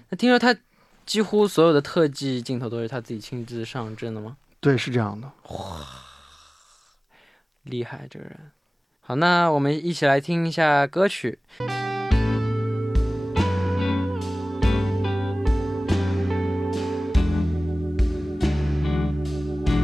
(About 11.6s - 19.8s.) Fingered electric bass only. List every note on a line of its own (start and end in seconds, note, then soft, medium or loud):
11.60 12.08 B2 medium
12.12 13.34 A2 medium
13.37 14.59 F#2 medium
14.63 15.85 G2 medium
15.90 17.12 F#2 medium
17.15 18.38 E2 medium
18.42 19.64 D2 medium
19.67 19.83 B1 medium